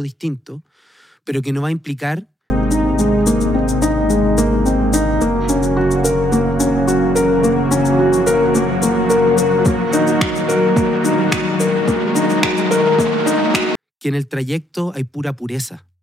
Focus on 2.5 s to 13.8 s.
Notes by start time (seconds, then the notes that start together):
Already playing: G#1 C3 G#3 A#3 C4 D#4, riser
2.71 D#4, shaker
2.99 G#3, shaker
3.27 A#3, shaker
3.41 shaker
3.54 C4
3.68 shaker
3.82 D#4, shaker
4.10 G#3, shaker
4.38 A#3, shaker
4.66 C4, shaker
4.93 D#4, shaker
5.21 F#1 C#3 F#3 A#3 F#4, shaker
5.49 C#4, shaker
5.63 shaker
5.77 F#4
5.91 shaker
6.04 A#4, shaker
6.32 A#3, shaker
6.60 C#4, shaker
6.88 F#4, shaker
7.15 A#4, shaker
7.44 A#3, shaker
7.71 C#4, shaker
7.85 shaker
7.99 F#4
8.13 shaker
8.27 A#4, shaker
8.55 A#3, shaker
8.82 A#3, shaker
9.10 A#4, shaker
9.38 A#4, shaker
9.65 D#1 D#3 A#3, kick, shaker
9.93 D#4, shaker
10.07 shaker
10.21 F#4, finger snap, kick
10.35 shaker
10.48 A#4, shaker
10.76 A#3, kick, shaker
11.04 D#4, shaker
11.32 F#4, finger snap, kick, shaker
11.60 A#4, shaker
11.88 A#3, kick, shaker
12.15 D#4, shaker
12.30 shaker
12.43 F#4, finger snap, kick
12.57 shaker
12.71 A#4, shaker
12.98 A#3, kick, shaker
13.26 D#4, shaker
13.54 F#4, finger snap, kick, shaker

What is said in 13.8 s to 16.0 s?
que en el trayecto hay pura pureza,